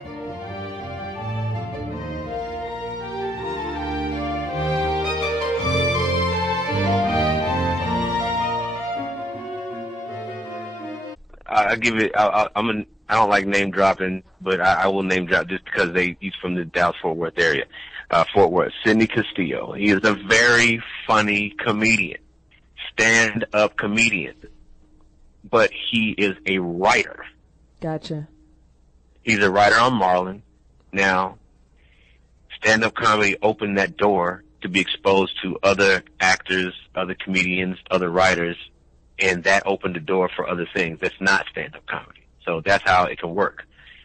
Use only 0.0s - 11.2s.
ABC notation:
X:1
M:3/4
L:1/8
Q:1/4=162
K:Bb
V:1 name="Violin section"
d f g2 f g | a2 f d e2 | f2 b2 g a | b a g2 f2 |
g3 e' d' c' | d'2 c'2 a2 | d f g2 a2 | b4- b z |
[K:Bbm] f f f f f f | f f f f f f |]
V:2 name="Viola section"
B2 d2 d2- | d2 A2 c2 | B4 G2 | F2 B2 d2 |
c2 B4 | A2 A2 c2 | B2 e2 c2 | d2 f e d f |
[K:Bbm] D F G2 F G | =A G F2 E2 |]
V:3 name="Violin section"
D F G2 F G | A2 F D E2 | F2 B2 G A | B A G2 F2 |
G3 e d c | d2 c2 A2 | D F G2 A2 | B4- B z |
[K:Bbm] d d d d d d | [ce] [ce] [ce] [ce] [ce] [ce] |]
V:4 name="Cello section" clef=bass
D,, F,, G,,2 F,, G,, | A,,2 F,, D,, E,,2 | B,,6 | D,6 |
E,2 z4 | F,,2 z4 | G,,2 E,,2 F,,2 | B,,2 z4 |
[K:Bbm] B,,2 B,,2 B,,2 | =A,,2 A,,2 A,,2 |]
V:5 name="Double bass section" clef=bass
D,, F,,, G,,,2 F,,, G,,, | A,,,2 F,,, D,, E,,2 | B,,,6 | D,,6 |
E,,2 z4 | F,,,2 z4 | G,,,2 E,,2 F,,,2 | B,,,2 z4 |
[K:Bbm] z6 | z6 |]